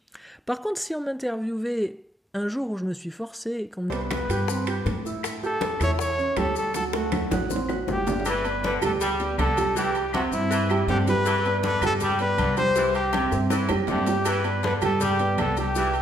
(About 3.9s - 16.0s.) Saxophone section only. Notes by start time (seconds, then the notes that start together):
8.26 E3
8.63 D3
9.00 G3
9.38 D3
9.76 E3
10.14 C3
10.50 E3
10.88 D3
11.25 E3
11.63 D3
12.02 G3
12.40 D3
12.77 E3
13.14 C3
13.51 E3
13.88 D3
14.25 E3
14.62 D3
15.00 G3
15.39 D3
15.76 E3